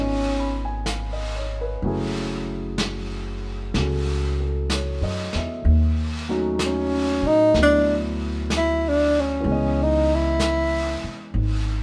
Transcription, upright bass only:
Already playing: G#1
1.82 F#1
3.74 C#2
5.01 F#2
5.35 E2
5.65 D#2
7.22 A2
7.54 D2
9.44 C#2
11.04 muted upright bass stroke
11.34 G#1

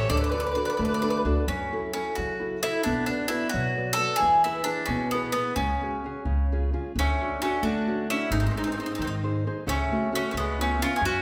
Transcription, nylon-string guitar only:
0.10 D3
0.33 D4 F#4 A4
0.56 D4 F#4 A4
0.79 A3
1.02 D4 F#4 A4
1.25 D4 F#4 A4
1.47 F#3
1.72 E4 F#4 A4
1.94 E4 F#4 A4
2.18 C#3
2.40 E4 F#4 A4
2.63 E4 F#4 A4
2.85 B3
3.09 F#4 B4 D5
3.29 F#4 B4 D5
3.53 F#3
3.76 F#4 B4 D5
3.97 F#4 B4 D5
4.20 E3
4.45 E4 G#4 B4
4.66 E4 G#4 B4
4.89 B2
5.14 E4 G#4 B4
5.35 E4 G#4 B4
5.57 C#3
5.81 C#4 F#4 G#4
6.04 C#4 F#4 G#4
6.26 C#3
6.52 C#4 F4 G#4
6.73 C#4 F4 G#4
6.96 D3
7.21 C#4 D4 F#4
7.42 C#4 D4 F#4
7.62 A3
7.87 C#4 D4 F#4
8.10 C#4 D4 F#4
8.33 G#3
8.56 D#4 G#4 C5
8.78 D#4 G#4 C5
9.00 D#3
9.23 D#4 G#4 C5
9.47 D#4 G#4 C5
9.66 C#3
9.92 A3 C#4 F#4
10.12 A3 C#4 F#4
10.34 C#3
10.59 B3 C#4 F4
10.78 B3 C#4 F4
11.01 F#3

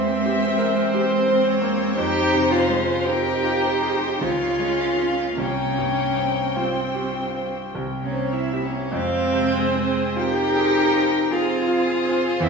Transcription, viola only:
Already playing: C4
1.97 G4
2.51 F4
3.05 G4
4.22 F4
5.37 C#4
6.57 C4
8.03 C#4
8.33 E4
8.64 C#4
8.93 C4
10.17 G4
11.32 F4
12.42 E4

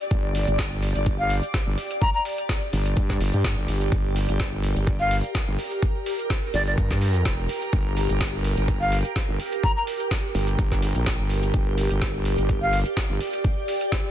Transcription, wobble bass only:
0.11 G1
0.48 G1
0.95 G1
1.67 G1
2.73 G1
2.97 G2
3.21 G1
3.33 G2
3.57 G1
3.68 G1
3.92 G1
4.29 G1
4.76 G1
5.48 G1
6.54 G1
6.78 G2
7.25 F1
7.73 G1
8.10 G1
8.57 G1
9.29 G1
10.35 G1
10.59 G1
10.95 A#1
11.19 G1
11.54 G1
11.91 G1
12.38 G1
13.10 G1

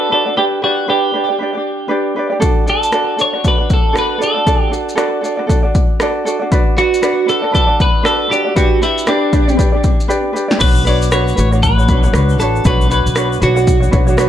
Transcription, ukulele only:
Already playing: D4 F#4 D5
0.10 D4 F#4 B4 D5
0.26 D4 F#4 D5
0.37 D4 G4 B4 D5
0.62 D4 G4 B4 D5
0.88 D4 G4 B4 D5
1.13 D4 G4 B4 D5
1.29 D4 G4 D5
1.39 D4 G4 B4
1.43 D5
1.53 G4 D5
1.57 D4
1.88 D4 G4 B4 D5
2.16 D4 G4 B4 D5
2.30 D4 G4 D5
2.40 D4 F#4 A4 D5
2.66 D4 F#4 A4 D5
2.92 D4 F#4 A4 D5
3.17 D4 F#4 A4 D5
3.33 D4 F#4 D5
3.44 D4 F#4 A4 D5
3.58 D4 F#4 D5
3.93 D4 F#4 A4 D5
4.18 D4 F#4 A4 D5
4.34 D4 F#4 D5
4.46 D4 F#4 A4 D5
4.70 D4 F#4 A4 D5
4.95 D4 F#4 A4 D5
5.21 D4 F#4 A4 D5
5.37 D4 F#4 D5
5.47 D4 F#4 A4 D5
5.63 D4 F#4 D5
6.00 D4 F#4 A4 D5
6.25 D4 F#4 A4 D5
6.40 D4 F#4 D5
6.51 D4 F#4 B4 D5
6.77 D4 F#4 B4 D5
7.02 D4 F#4 B4 D5
7.26 D4 F#4 B4 D5
7.42 D4 F#4 D5
7.52 D4 F#4 B4 D5
7.67 D4 F#4 D5
8.03 D4 F#4 B4 D5
8.28 D4 F#4 B4
8.33 D5
8.45 D4 F#4 D5
8.55 D4 G4 B4 D5
8.82 D4 G4 B4 D5
9.07 D4 G4 B4 D5
9.32 D4 G4 B4 D5
9.48 D4 G4 D5
9.57 D4 G4 B4 D5
9.72 D4 G4 D5
10.08 D4 G4 B4 D5
10.33 D4 G4 B4 D5
10.48 D4 G4 D5
10.59 D4 F#4 B4 C#5
10.85 D4 F#4 B4 C#5
11.11 D4 F#4 B4 C#5
11.36 D4 F#4 B4 C#5
11.51 D4 F#4 C#5
11.77 D4 F#4 C#5
11.88 D4 F#4 B4 C#5
12.04 D4 F#4 C#5
12.13 D4 F#4 B4 C#5
12.39 D4 F#4 B4 C#5
12.65 D4 F#4 B4 C#5
12.88 D4 F#4 B4 C#5
13.15 D4 F#4 B4 C#5
13.41 D4 F#4 B4 C#5
13.55 D4 F#4 C#5
13.80 D4 F#4 C#5
13.91 D4 F#4 B4 C#5
14.07 D4 F#4 C#5
14.17 D4 F#4 B4 C#5

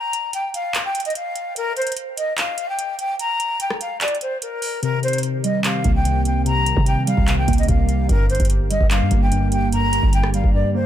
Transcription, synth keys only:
4.82 C3
5.44 G3
5.65 C3
5.85 A#3
6.05 C3
6.45 C3
7.07 G3
7.28 C3
7.48 A#3
7.69 C3
8.09 G2
8.71 G3
8.91 G2
9.11 A#3
9.32 G2
9.73 G2
10.34 G3
10.54 G2
10.75 A#3

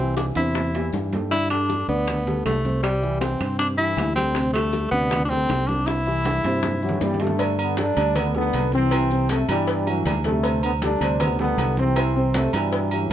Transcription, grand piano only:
0.00 E3 E4 G4
0.36 C3 C4 C5
0.75 E3 E4 G4
1.13 G3 G4 A4
1.32 D3 D4 D5
1.51 G3 G4 A4
1.88 D3 D4 D5
2.27 G3 G4 A4
2.65 C3 C4 C5
3.02 E3 E4 G4
3.40 C3 C4 C5
3.78 E3 E4 G4
4.16 G3 G4 A4
4.36 C3 C4 C5
4.55 G3 G4 A4
4.93 C3 D4 D5
5.31 G3 G4 A4
5.69 C3 C4 C5
6.07 E3 E4 G4
6.45 C3 C4 C5
6.82 E3 E4 G4
7.20 G3 G4 A4
7.39 D3 D4 D5
7.78 G3 G4 A4
7.96 D3 D4 D5
8.35 G3 G4 A4
8.72 C3 C4 C5
8.92 E3 E4 G4
9.11 C3 C4 C5
9.49 E3 E4 G4
9.86 E3 E4 G4
10.25 G3 G4 A4
10.44 C3 C4 C5
10.81 G3 G4 A4
11.00 C3 C4 C5
11.39 G3 G4 A4
11.78 C3 C4 C5
11.97 E3 E4 G4
12.16 C3 C4 C5
12.54 E3 E4 G4
12.92 E3 E4 G4

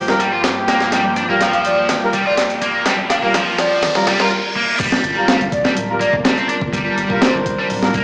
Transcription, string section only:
Already playing: G2 F3 A#3 G4
4.79 G3 D4 F4 A#4

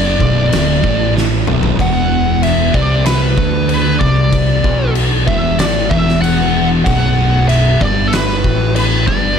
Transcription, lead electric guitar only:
Already playing: D5
1.81 F#5
2.43 E5
2.75 D5
3.06 B4
3.69 B4
4.00 D5
5.27 E5
5.59 D5
5.90 E5
6.22 F#5
6.85 F#5
7.48 E5
7.81 D5
8.08 A4
8.13 B4
8.76 B4
9.07 D5

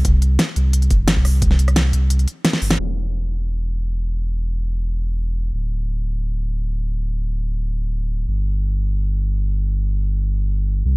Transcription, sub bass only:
0.05 C2
0.56 C2
0.91 G1
1.17 C2
1.93 C2
2.62 G1
2.79 E1
5.53 D1
8.28 G1
10.85 C2

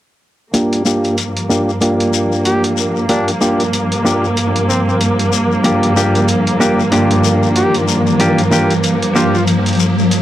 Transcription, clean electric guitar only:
0.54 A#3 D4 F4 G4
0.85 A#3 D4 F4 G4
1.49 A#3 D4 F4 G4
1.81 A#3 D4 F4 G4
3.09 A#3 D4 F4 G4
3.41 A#3 D4 F4 G4
4.05 A#3 D4 F4 G4
5.64 A#3 D4 F4 G4
5.96 A#3 D4 F4 G4
6.60 A#3 D4 F4 G4
6.92 A#3 D4 F4 G4
8.20 A#3 D4 F4 G4
8.51 A#3 D4 F4 G4
9.15 A#3 D4 F4 G4

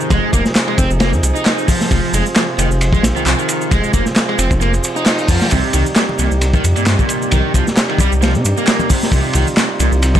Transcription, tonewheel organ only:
Already playing: C3 F3 D#4 G#4
1.91 F4
5.51 G3 D#4 G4
9.13 F4

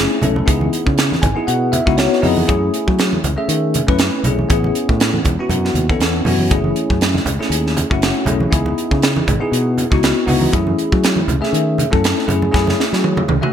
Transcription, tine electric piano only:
Already playing: A3 C#4 E4 G#4
0.21 A3 C#4 E4 A4
0.46 B3 D#4 E4 G#4
1.22 G#5
1.35 B3 D#4 E4 G#4
1.47 F#5
1.72 E5
1.86 B3 D#4 E4 F#4
1.97 C#5
2.21 B3 D#4 E4 G#4 D#5
2.46 A3 C#4 E4 G#4
3.36 A3 C#4 G#4 E5
3.87 A3 C#4 E4 B4
4.24 A3 C#4 E4 G#4
4.49 B3 C#4 E4 G#4
5.39 B3 C#4 E4 F#4
5.89 B3 C#4 E4 A4
6.25 B3 C#4 E4 F#4
6.51 A3 C#4 E4 G#4
7.39 A3 C#4 E4 G#4
7.90 A3 C#4 E4 F#4
8.26 A3 C#4 E4 G#4
8.51 B3 D#4 E4 G#4
9.40 B3 D#4 E4 G#4
9.91 B3 D#4 E4 F#4
10.26 B3 D#4 E4 F#4
10.52 A3 C#4 E4 G#4
11.41 A3 C#4 G#4 E5
11.91 A3 C#4 E4 A4
12.26 A3 C#4 E4 G#4
12.51 A3 C#4 E4 G#4
13.41 A3 C#4 F#4 E5

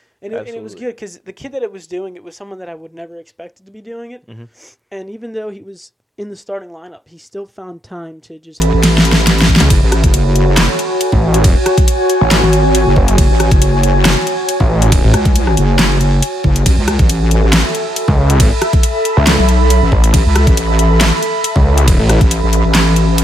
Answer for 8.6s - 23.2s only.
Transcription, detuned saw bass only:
9.60 C#2
11.12 A1
12.21 A1
12.96 F#1
14.60 A1
15.04 A1
18.08 C#2
19.17 C#2
19.92 A1
21.56 C#2
21.99 A1

